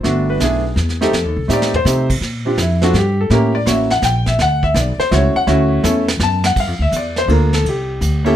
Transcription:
0.03 0.39 G1 medium
0.03 0.39 A3 medium
0.03 0.39 B3 medium
0.03 0.39 D4 medium
0.03 0.39 F#4 medium
0.03 brush sweep soft
0.03 snare soft
0.30 0.41 B4 medium
0.40 0.75 B1 medium
0.40 0.62 A3 medium
0.40 0.62 B3 medium
0.40 0.62 D4 medium
0.40 0.63 E4 medium
0.40 snare medium
0.40 hi-hat pedal soft
0.44 0.98 G#4 medium
0.76 1.11 E2 medium
0.76 snare soft
0.89 snare soft
1.01 1.12 A3 medium
1.01 1.12 C4 medium
1.01 1.12 D#4 medium
1.01 1.12 G4 medium
1.01 1.47 A4 medium
1.01 snare soft
1.13 1.25 F2 medium
1.13 brush sweep soft
1.13 snare soft
1.25 1.36 D#2 medium
1.37 1.48 C2 medium
1.48 1.84 A2 medium
1.48 1.70 A3 medium
1.48 1.70 C4 medium
1.48 1.71 D#4 medium
1.48 1.71 G4 medium
1.48 snare soft
1.48 hi-hat pedal soft
1.53 1.74 D5 medium
1.62 snare medium
1.74 2.08 C5 medium
1.74 floor tom medium
1.85 2.20 C3 medium
1.85 2.07 A3 medium
1.85 2.07 C4 medium
1.85 2.07 D#4 soft
1.85 2.07 G4 medium
1.85 snare medium
1.85 hi-hat pedal medium
2.10 kick medium
2.10 crash medium
2.21 2.56 A#2 medium
2.21 brush sweep soft
2.21 snare soft
2.45 2.56 C4 medium
2.45 2.57 D4 soft
2.45 2.57 F4 medium
2.45 2.57 G4 medium
2.57 2.93 F2 medium
2.57 2.82 E4 medium
2.57 snare medium
2.57 hi-hat pedal medium
2.81 2.92 C4 medium
2.81 2.93 D4 medium
2.81 2.93 F4 medium
2.81 2.94 F#4 medium
2.81 2.93 A4 medium
2.81 snare soft
2.93 3.29 G2 medium
2.93 snare soft
2.98 3.19 G4 medium
3.21 3.31 A4 medium
3.30 3.65 A2 medium
3.30 3.52 A#3 medium
3.30 3.52 C#4 medium
3.30 3.52 E4 medium
3.30 3.52 G4 medium
3.30 3.55 A#4 medium
3.30 brush sweep soft
3.30 snare soft
3.55 3.66 D5 medium
3.66 4.01 A1 loud
3.66 3.87 A#3 medium
3.66 3.88 C#4 medium
3.66 3.88 E4 medium
3.66 3.88 F#4 medium
3.66 3.91 E5 medium
3.66 snare medium
3.66 hi-hat pedal medium
3.90 4.02 F#5 loud
3.90 snare soft
4.02 4.37 A#1 medium
4.02 4.27 G5 medium
4.02 snare medium
4.02 hi-hat pedal medium
4.26 4.39 E5 medium
4.26 kick soft
4.26 snare soft
4.39 4.74 D2 medium
4.39 4.63 F#5 loud
4.39 brush sweep soft
4.39 snare soft
4.63 4.75 E5 medium
4.63 kick medium
4.74 4.97 B1 loud
4.74 5.00 D5 medium
4.74 snare medium
4.74 hi-hat pedal medium
4.98 5.11 C5 medium
4.98 muted upright bass stroke soft
4.98 snare soft
5.11 5.33 C#2 medium
5.11 5.32 A3 medium
5.11 5.33 C#4 medium
5.11 5.33 E4 medium
5.11 5.33 F#4 medium
5.11 5.36 C#5 medium
5.11 snare soft
5.35 5.43 F#5 loud
5.35 muted upright bass stroke soft
5.47 5.82 D2 medium
5.47 5.82 A3 medium
5.47 5.82 C#4 medium
5.47 5.82 E4 medium
5.47 5.83 F#4 medium
5.47 brush sweep soft
5.47 snare soft
5.83 6.19 E2 medium
5.83 6.05 A3 medium
5.83 6.05 C#4 medium
5.83 6.05 E4 medium
5.83 6.06 A4 medium
5.83 snare soft
5.83 hi-hat pedal medium
6.08 snare medium
6.20 6.55 F#2 loud
6.20 6.45 A5 medium
6.20 snare medium
6.44 6.57 F#5 loud
6.44 snare medium
6.56 6.67 G2 medium
6.56 6.81 F5 medium
6.56 kick medium
6.56 crash medium
6.67 6.79 F2 medium
6.79 6.91 D2 medium
6.79 6.93 E5 medium
6.92 7.27 E2 medium
6.92 hi-hat pedal medium
6.92 ride medium
6.96 7.18 D5 medium
7.16 7.29 C5 medium
7.16 snare medium
7.28 7.63 D2 medium
7.28 7.50 A#3 medium
7.28 7.50 D4 medium
7.28 7.50 F4 medium
7.28 7.50 A4 medium
7.28 ride medium
7.32 7.54 A#4 medium
7.53 7.65 A4 medium
7.53 snare soft
7.64 8.00 C2 medium
7.64 ride medium
7.69 8.23 G4 medium
8.01 8.35 D2 medium
8.01 hi-hat pedal medium
8.01 ride medium
8.25 8.35 A#3 medium
8.25 8.35 C#4 medium
8.25 8.35 E4 medium
8.25 8.35 G4 medium
8.25 8.35 A4 medium
8.25 ride soft

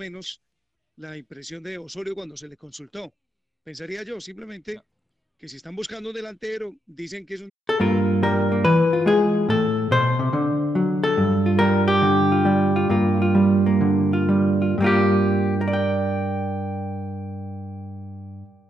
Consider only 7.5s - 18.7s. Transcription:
7.69 7.81 A4 medium
7.80 8.64 G2 medium
7.80 8.50 A#3 soft
7.80 8.63 F4 soft
7.80 8.22 A#4 soft
8.23 8.63 G3 medium
8.23 8.64 A#4 medium
8.52 8.65 A#3 soft
8.65 9.47 E3 medium
8.65 9.06 B4 loud
8.93 9.47 F4 soft
9.06 9.46 G#3 medium
9.06 9.49 G#4 medium
9.49 9.90 A2 medium
9.49 9.91 A4 medium
9.91 10.19 B2 medium
9.91 11.03 C5 loud
10.19 10.33 C3 medium
10.33 11.15 D3 medium
10.75 11.15 F#3 medium
11.04 11.58 A4 medium
11.17 12.89 G2 medium
11.46 12.32 F4 soft
11.59 12.45 G3 medium
11.59 11.87 A#4 loud
11.88 14.77 G4 medium
12.02 12.87 D3 medium
12.32 12.76 F4 soft
12.45 12.94 G3 medium
12.76 12.91 F4 soft
12.89 14.77 G2 medium
12.89 13.65 A#3 soft
12.89 13.20 F4 soft
13.22 14.12 F4 soft
13.35 14.27 G3 medium
13.66 14.81 A#3 soft
13.81 14.75 D3 medium
14.13 14.61 F4 soft
14.29 14.75 G3 medium
14.62 14.75 F4 soft
14.78 18.42 G2 medium
14.78 18.45 G3 medium
14.82 15.61 A#3 medium
14.82 15.67 F4 medium
14.86 15.54 G4 medium
15.61 18.69 A#4 medium
15.68 18.69 D5 medium
15.73 18.69 G5 medium

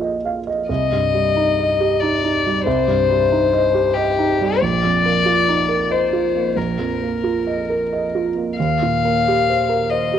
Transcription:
0.00 0.66 A#1 soft
0.00 0.72 A#3 soft
0.00 0.71 F4 soft
0.00 0.47 D#5 soft
0.25 0.47 F5 soft
0.47 0.69 D#5 soft
0.68 2.62 C2 soft
0.68 2.01 D#5 medium
0.92 1.27 G2 soft
1.14 1.49 G3 soft
1.36 1.71 D#4 soft
1.58 1.93 D#5 soft
1.80 2.14 G4 soft
2.00 2.23 D#4 soft
2.00 2.64 D5 medium
2.24 2.58 D#4 soft
2.46 2.80 G3 soft
2.64 4.58 C2 medium
2.64 3.95 C5 medium
2.88 3.22 G2 soft
3.10 3.43 G3 soft
3.32 3.65 D#4 soft
3.53 3.87 D#5 soft
3.74 4.08 G4 soft
3.93 4.62 G4 medium
3.93 4.31 D#5 soft
4.19 4.54 D#4 soft
4.41 4.62 G3 soft
4.61 6.53 A#1 medium
4.61 5.93 D5 loud
4.84 5.18 F2 soft
5.05 5.39 A#3 soft
5.26 5.60 F4 soft
5.48 5.83 D#4 soft
5.69 6.04 A#4 soft
5.91 6.58 C5 medium
5.91 6.26 D#5 soft
6.13 6.48 F4 soft
6.35 6.70 A#3 soft
6.56 8.53 A#1 soft
6.56 8.24 A#4 medium
6.79 7.14 F2 soft
7.02 7.37 A#3 soft
7.24 7.59 F4 soft
7.47 7.82 D#5 soft
7.70 8.04 A#4 soft
7.93 8.27 D#5 soft
8.15 8.49 F4 soft
8.36 8.58 A#3 soft
8.57 10.19 D#2 soft
8.57 9.92 F5 medium
8.82 9.16 A#2 soft
9.05 9.39 A#3 soft
9.28 9.61 G4 soft
9.50 9.83 C5 soft
9.69 10.04 A#4 soft
9.90 10.19 C5 soft
9.90 10.19 D#5 medium
10.13 10.19 G4 soft

